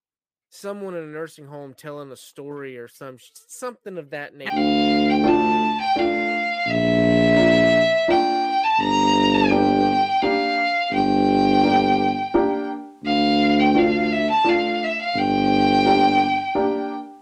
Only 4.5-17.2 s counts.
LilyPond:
<<
  \new Staff \with { instrumentName = "Violin" } { \time 3/4 \key g \minor \tempo 4 = 85 f''8. g''16 a''8. g''16 f''4 | e''2 g''8. a''16 | bes''8. g''4~ g''16 f''4 | g''2~ g''8 r8 |
f''8. g''16 f''8 e''16 a''16 f''8 e''16 f''16 | g''2~ g''8 r8 | }
  \new Staff \with { instrumentName = "Upright piano" } { \time 3/4 \key g \minor r4 <a d' f'>8 r8 <a d' f'>8 r8 | r4 <bes d' f'>8 r8 <bes d' f'>8 r8 | r4 <bes d' g'>8 r8 <bes d' g'>8 r8 | r4 <bes d' g'>8 r8 <bes d' g'>8 r8 |
r4 <a d' f'>8 r8 <a d' f'>8 r8 | r4 <bes d' g'>8 r8 <bes d' g'>8 r8 | }
  \new Staff \with { instrumentName = "Tuba" } { \clef bass \time 3/4 \key g \minor d,2. | bes,,2. | g,,2. | g,,2. |
d,2. | g,,2. | }
>>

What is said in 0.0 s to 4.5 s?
someone in a nursing home telling a story or some something of that nature.